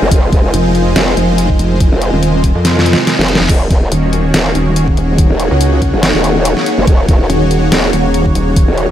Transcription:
Already playing: supersaw synth C3 G#3 F4 C5, ambient pad F4 A#4 D#5 G#5
0.02 wobble bass F#1
0.11 wobble bass F1, kick, closed hi-hat
0.33 wobble bass F1, kick, closed hi-hat
0.54 wobble bass F1, closed hi-hat
0.75 closed hi-hat
0.96 wobble bass F1, snare, closed hi-hat
1.17 wobble bass F1, closed hi-hat
1.38 closed hi-hat
1.50 kick
1.59 wobble bass F1, closed hi-hat
1.80 kick, closed hi-hat
1.92 wobble bass F1
2.02 closed hi-hat
2.13 wobble bass D#1
2.23 closed hi-hat
2.44 kick, closed hi-hat
2.55 wobble bass F2
2.65 snare, closed hi-hat, reverse cymbal
2.79 snare
2.86 closed hi-hat
2.93 snare
3.07 snare, closed hi-hat
3.19 wobble bass F1, snare
3.28 closed hi-hat
3.35 snare
3.40 wobble bass F1
3.49 wobble bass D#1, supersaw synth D#3 A#3 F#4 C#5, ambient pad D#4, kick, closed hi-hat, crash
3.70 wobble bass D#1, ambient pad G#4, kick, closed hi-hat
3.92 wobble bass D#1, ambient pad F#5, closed hi-hat
4.13 ambient pad C#5, closed hi-hat
4.34 wobble bass D#1, snare, closed hi-hat
4.55 wobble bass D#1, closed hi-hat
4.76 closed hi-hat
4.88 kick
4.97 wobble bass D#1, closed hi-hat
5.18 kick, closed hi-hat
5.30 wobble bass D#1
5.40 closed hi-hat
5.51 wobble bass C#2
5.61 closed hi-hat
5.82 kick, closed hi-hat
5.93 wobble bass F#1
6.03 snare, closed hi-hat
6.14 wobble bass D#1
6.24 closed hi-hat
6.45 closed hi-hat
6.57 snare
6.66 closed hi-hat
6.78 wobble bass F1
6.87 wobble bass D#1, kick, closed hi-hat
7.09 wobble bass D#1, kick, closed hi-hat
7.30 wobble bass D#1, closed hi-hat
7.51 closed hi-hat
7.72 wobble bass D#1, snare, closed hi-hat
7.93 wobble bass D#1, closed hi-hat
8.14 closed hi-hat
8.26 kick
8.35 wobble bass D#1, closed hi-hat
8.56 kick, closed hi-hat
8.68 wobble bass D#1
8.78 closed hi-hat

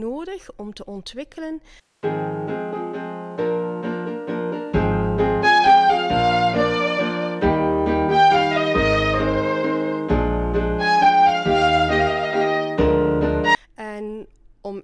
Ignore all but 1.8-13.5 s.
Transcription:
2.03 nylon-string guitar G#2 D#3 F3 G#3 C4 G#4
2.47 nylon-string guitar F3 G#3 C4 G#4
2.72 nylon-string guitar F3 G#3 C4 G#4
2.93 nylon-string guitar F3 G#3 C4 G#4
3.38 nylon-string guitar A#2 F3 A#3 D4 A#4
3.83 nylon-string guitar F3 A#3 D4 A#4
4.06 nylon-string guitar A#3 D4 A#4
4.27 nylon-string guitar F3 A#3 D4 A#4
4.52 nylon-string guitar A#3 D4 A#4
4.73 upright bass G#1, nylon-string guitar G#2 D#3 F3 G#3 C4 G#4
5.18 nylon-string guitar F3 G#3 C4 G#4
5.43 nylon-string guitar F3 G#3 C4 G#4, violin section G#5
5.64 nylon-string guitar F3 G#3 C4 G#4, violin section G5
5.89 nylon-string guitar F3 G#3 C4 G#4, violin section F5
6.09 upright bass A#1, nylon-string guitar A#2 F3 A#3 D4 A#4, violin section F5
6.54 nylon-string guitar F3 A#3 D4 A#4, violin section D5
6.99 nylon-string guitar F3 A#3 D4 A#4
7.41 upright bass D#2, nylon-string guitar D#3 G3 A#3 D#4 G4
7.86 nylon-string guitar G3 A#3 D#4 G4
8.09 nylon-string guitar A#3 D#4 G4, violin section G5
8.30 nylon-string guitar G3 A#3 D#4 G4, violin section F5
8.55 violin section D#5
8.74 upright bass G#1, nylon-string guitar G#3 C4 D#4 A#4, violin section D#5
9.18 nylon-string guitar G#3 C4 D#4 A#4, violin section C5
9.63 nylon-string guitar G#3 C4 D#4 A#4
10.08 upright bass A#1, nylon-string guitar A#2 F3 G#3 D4 G#4
10.54 nylon-string guitar F3 G#3 D4 G#4
10.80 violin section G#5
11.00 nylon-string guitar F3 G#3 D4 G#4, violin section G5
11.25 violin section F5
11.44 upright bass D#2, nylon-string guitar D#3 A#3 D#4 G4, violin section F5
11.89 nylon-string guitar D#3 A#3 D#4 G4, violin section D#5
11.98 violin section F5
12.06 violin section D#5
12.16 violin section F5
12.23 violin section D#5
12.30 nylon-string guitar D#3 A#3 D#4 G4, violin section F5
12.39 violin section D#5
12.78 upright bass D2, nylon-string guitar D3 F3 G#3 D4 A#4
13.21 nylon-string guitar F3 G#3 D4 A#4
13.46 violin section A#5

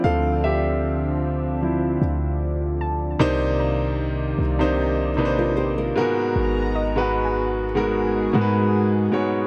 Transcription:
Already playing: analog synth pad D3 F3 C4 D4, grand piano F3 C4 E4 F4 D5
0.04 808-style bass D2, grand piano A4 F5
0.44 grand piano G4 E5
1.62 grand piano F3 C4 E4
2.02 808-style bass D2
2.81 synth pluck A5
3.19 808-style bass C2, grand piano C3 A#3 D4 D#4 C5, analog synth pad C3 D#3 A#3 D5
3.60 synth pluck A#5
4.39 808-style bass C2
4.59 grand piano C3 A#3 D4 D#4 C5
5.17 808-style bass A#1, grand piano C3 A#3 D4 D#4 B4
5.25 grand piano C5
5.39 nylon-string guitar F4 A#4
5.57 nylon-string guitar G4 C5
5.78 nylon-string guitar F4 A#4
5.96 grand piano G#2 G#3 B3 F#4 A#4, analog synth pad G#3 B3 F#4 A#5
6.36 808-style bass G#1
6.75 synth pluck D#5
6.96 grand piano G#2 G#3 B3 F#4 B4
7.01 synth pluck F#5
7.25 synth pluck G#5
7.54 analog synth pad G#4
7.75 grand piano G#2 G#3 B3 F#4 A#4
8.33 grand piano G#2 G#3 B3 F#4 A#4, 808-style bass G#2
8.41 grand piano B4
9.12 grand piano G#2 G#3 B3 F#4 C#5

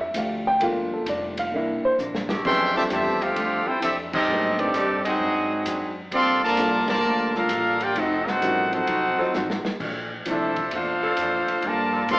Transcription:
Already playing: upright bass F2, saxophone section F3 A3 D4 G4
0.01 grand piano E5
0.14 upright bass D2, hollow-body jazz guitar F3 A3 D4 G4, grand piano F5, hi-hat pedal, ride
0.47 grand piano G5
0.60 upright bass G1, hollow-body jazz guitar G2 F3 A#3 D4, grand piano A3 A#3 F4 F5, ride
0.93 grand piano A4
1.06 upright bass F1, hollow-body jazz guitar G2 F3 A#3 D4, grand piano D5, hi-hat pedal, ride
1.37 grand piano F5, ride
1.52 upright bass C2, hollow-body jazz guitar C3 E3 A#3, grand piano A#3 D4 E4
1.56 hollow-body jazz guitar D4, grand piano E5
1.84 grand piano C5, muted upright bass stroke
1.99 upright bass A#1, hollow-body jazz guitar C3 E3 A#3 D4, hi-hat pedal
2.15 snare
2.29 saxophone section F2 E3 A3 D4 G4, snare
2.44 hollow-body jazz guitar F2 E3 A3 D4, upright bass F2, trombone section E3 A3 C4, grand piano F#3 B3 C#4 D#4 G#4, trumpet section A4 E5 G5 C6, kick, crash
2.74 trombone section C3 E3 A3, grand piano G3 C4 D4 F4 A4, trumpet section G4 C5 E5 A5
2.90 upright bass E2, hollow-body jazz guitar F2 E3 A3 D4, trombone section C3 E3 A3, saxophone section D3 A3 D4 G4, trumpet section G4 C5 E5 A5, hi-hat pedal, ride
3.21 trombone section A3 C4 F4, trumpet section C4 G4 A4 F5, ride
3.36 upright bass D2, hollow-body jazz guitar F2 E3 A3 D4, ride
3.66 trombone section C4 E4 G4, trumpet section E4 A4 C5 G5, muted upright bass stroke
3.80 upright bass F2, hollow-body jazz guitar F2, trombone section A3 C4 E4, trumpet section C4 G4 A4 E5, hi-hat pedal, ride
3.84 hollow-body jazz guitar E3 A3 D4
4.11 trombone section G3 C4 D#4, trumpet section C4 G4 A4 D#5, kick, crash
4.27 upright bass A2, hollow-body jazz guitar A2 G3 C4, grand piano F#3 A#3 B3 D4 G#4
4.32 hollow-body jazz guitar D#4
4.57 trombone section D#3 G3 D4, grand piano G3 C4 D#4 A4 B4, trumpet section C4 G4 A4 D5, ride
4.74 upright bass G2, hollow-body jazz guitar A2 G3 C4 D#4, saxophone section D#3 A3 G4, hi-hat pedal, ride
5.04 trombone section F#3 C4 D#4, trumpet section C4 F#4 G#4 D#5, ride
5.19 upright bass G#2, hollow-body jazz guitar G#2 F#3 C4
5.24 hollow-body jazz guitar D4
5.65 upright bass F#2, hollow-body jazz guitar G#2 F#3 C4 D4, hi-hat pedal, ride
6.11 upright bass G2, hollow-body jazz guitar G3 A#3 F4 A4, trombone section C4, trumpet section A4 D5 F5 C6, ride
6.43 trombone section D3 F3 A#3, trumpet section F4 A#4 D5 A5
6.57 upright bass C2, grand piano G3 A#3 D4 F4 A4, hollow-body jazz guitar G3 A#3 F4 A4, hi-hat pedal, ride
6.88 trombone section D3 F3 A#3, saxophone section G3 A#3 F4 A#4, trumpet section F4 A#4 D5 A5, snare, ride
7.03 upright bass D2, hollow-body jazz guitar G3 A#3 F4 A4
7.34 trombone section A#3 D4 F4, trumpet section D4 A4 A#4 F5, snare
7.48 upright bass A1, hollow-body jazz guitar G3 A#3 F4 A4, hi-hat pedal, ride
7.80 trombone section A#3 D4 G4, trumpet section F4 A#4 D5 G5, ride
7.94 upright bass F1, hollow-body jazz guitar F3 A3 D#4 F#4, trombone section A3 C4 D#4, trumpet section C4 F#4 A4 D#5, ride
8.27 trombone section C4 D#4 F#4, trumpet section D#4 A4 C5 F#5, snare
8.41 upright bass A1, hollow-body jazz guitar F3 A3 D#4 F#4, grand piano G3 C#4 E4 F#4 A#4, hi-hat pedal, ride
8.72 grand piano F#3 C4 D#4 F4 A4, trombone section C4 D#4 F#4, trumpet section D#4 A4 C5 F#5, ride
8.87 upright bass C2, hollow-body jazz guitar F3 A3 D#4, ride
8.91 hollow-body jazz guitar F#4
9.17 saxophone section F#3 D#4 F4 A4, grand piano F#3 C4 D#4 F4 C5, muted upright bass stroke
9.34 upright bass A1, hollow-body jazz guitar F3 A3 D#4 F#4, snare, hi-hat pedal
9.50 snare
9.65 muted upright bass stroke, snare
9.80 upright bass A#1, hollow-body jazz guitar A#2 E3 A3 D4, kick, crash
10.25 upright bass C2, hollow-body jazz guitar A#2 E3 A3 D4, grand piano F3 C4 D4 E4 A4, trombone section F3 A3 E4, trumpet section A4, hi-hat pedal, ride
10.30 trumpet section D4 C5 E5
10.56 kick, ride
10.71 upright bass E2, hollow-body jazz guitar A#2 E3 A3, trumpet section D4 A4 C5 F5, trombone section D4 F4, ride
10.75 trombone section A3, hollow-body jazz guitar D4
11.02 saxophone section E3 C4 D4 A4
11.17 upright bass F2, hollow-body jazz guitar A#2 E3, hi-hat pedal, ride
11.21 hollow-body jazz guitar A3 D4
11.48 muted upright bass stroke, ride
11.62 upright bass G2, trombone section D3 F3 A#3, hollow-body jazz guitar G3, trumpet section F4 A#4 D5 A5, ride
11.66 hollow-body jazz guitar A#3 F4 A4
11.92 saxophone section G3 A#3 F4 A4
12.08 upright bass A#2, grand piano G3 A#3 D4 F4 A4, hollow-body jazz guitar G3 A#3 F4, trombone section C4, trumpet section A4 D5 F5 C6, hi-hat pedal, ride
12.13 hollow-body jazz guitar A4

